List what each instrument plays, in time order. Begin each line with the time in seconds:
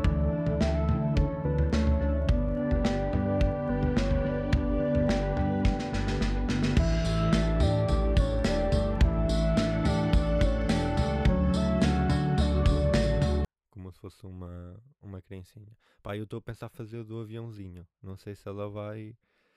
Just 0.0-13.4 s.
Already playing: string machine D3 A3 E4 A4, clean electric guitar A3 D4 A4
0.04 analog synth bass D2, clean electric guitar E3, soft synth lead D5, kick, floor tom
0.33 clean electric guitar D4
0.47 analog synth bass D2, floor tom
0.60 analog synth bass D2, clean electric guitar G4, soft synth lead E5, snare
0.75 clean electric guitar A4
0.88 analog synth bass D3, clean electric guitar A3, floor tom
1.15 clean electric guitar A4, soft synth lead C#5, kick, floor tom
1.45 analog synth bass D2, clean electric guitar D4, soft synth lead B4
1.58 floor tom
1.73 analog synth bass D2, clean electric guitar A3, soft synth lead C#5, snare
1.87 floor tom
2.01 analog synth bass D2, clean electric guitar D4
2.29 analog synth bass G1, string machine D3 B3 G4 B4, clean electric guitar B3, soft synth lead D5, kick, floor tom
2.57 clean electric guitar D4
2.71 analog synth bass G1, floor tom
2.84 analog synth bass G1, clean electric guitar G4, snare
3.12 analog synth bass G2, clean electric guitar B3, soft synth lead D5, floor tom
3.40 clean electric guitar G4, kick
3.68 analog synth bass G1, clean electric guitar D4, soft synth lead B4
3.83 floor tom
3.96 analog synth bass G1, clean electric guitar B3, soft synth lead C#5, snare
4.11 floor tom
4.24 analog synth bass G1, clean electric guitar D4, soft synth lead D5
4.52 analog synth bass G1, clean electric guitar B3, kick, floor tom
4.80 clean electric guitar D4
4.95 analog synth bass G1, floor tom
5.08 analog synth bass G1, clean electric guitar G4, snare
5.37 analog synth bass G2, clean electric guitar B3, floor tom
5.64 clean electric guitar G4, kick, snare
5.79 snare
5.92 analog synth bass G1, clean electric guitar D4, snare
6.07 snare
6.20 analog synth bass G1, clean electric guitar B3, snare
6.48 analog synth bass G1, clean electric guitar D4, snare
6.63 snare
6.75 analog synth bass A1, string machine E3 D4 G4 A4, clean electric guitar E3, soft synth lead E5, kick, floor tom, crash
7.04 analog synth bass A1, clean electric guitar A3, tambourine
7.32 analog synth bass A1, clean electric guitar D4, snare, tambourine
7.60 analog synth bass A2, clean electric guitar G4, soft synth lead D5, floor tom, tambourine
7.88 analog synth bass A1, clean electric guitar A3, floor tom, tambourine
8.17 analog synth bass A1, clean electric guitar D4, soft synth lead C#5, kick, tambourine
8.44 analog synth bass E1, clean electric guitar G4, soft synth lead D5, snare, tambourine
8.72 analog synth bass G1, clean electric guitar A3, floor tom, tambourine
9.00 analog synth bass A1, clean electric guitar E3, string machine F#5, kick, floor tom
9.05 soft synth lead E5
9.29 analog synth bass A1, clean electric guitar A3, tambourine
9.56 analog synth bass A1, clean electric guitar D4, snare, tambourine
9.84 analog synth bass A2, clean electric guitar G4, soft synth lead D5, floor tom, tambourine
10.13 analog synth bass A1, clean electric guitar A3, kick, floor tom, tambourine
10.41 analog synth bass A1, clean electric guitar D4, soft synth lead C#5, kick, tambourine
10.69 analog synth bass E1, clean electric guitar G4, snare, tambourine
10.73 soft synth lead D5
10.97 analog synth bass C#2, clean electric guitar A3, floor tom, tambourine
11.25 analog synth bass D2, string machine C#3 D3 F#4, clean electric guitar F#3, soft synth lead C#5, kick, floor tom
11.53 analog synth bass D2, clean electric guitar A3, soft synth lead E5, tambourine
11.81 analog synth bass D2, clean electric guitar C#4, soft synth lead F#5, snare, tambourine
12.09 analog synth bass D3, clean electric guitar F#4, floor tom, tambourine
12.37 analog synth bass D2, clean electric guitar A3, soft synth lead D5, floor tom, tambourine
12.66 analog synth bass D2, kick, tambourine
12.94 analog synth bass A1, clean electric guitar F#4, snare, tambourine
13.22 analog synth bass D2, clean electric guitar A3, floor tom, tambourine